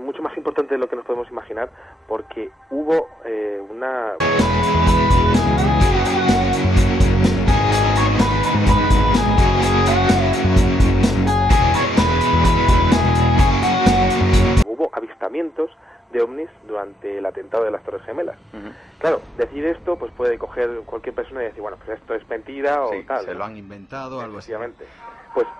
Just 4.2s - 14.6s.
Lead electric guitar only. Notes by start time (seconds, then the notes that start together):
Already playing: C#5
4.40 B4
4.88 B4
5.34 G#4
5.58 G#4
6.05 F#4
7.48 G#4
7.72 G#4
7.97 C#5
8.21 B4
8.45 B4
8.69 B4
9.17 G#4
9.64 G#4
9.87 F#4
11.27 G#4
11.51 G#4
11.75 C#5
11.98 B4
12.45 B4
12.92 G#4
13.40 G#4
13.63 F#4